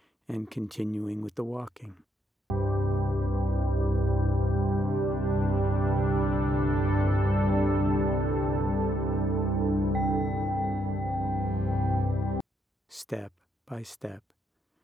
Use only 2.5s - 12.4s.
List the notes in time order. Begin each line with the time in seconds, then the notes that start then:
Already playing: C2 G2 G3 G4
3.17 D4
4.71 A4
9.95 C2 G2 D#3 C4 G5
11.02 F3
11.23 G5
12.05 G3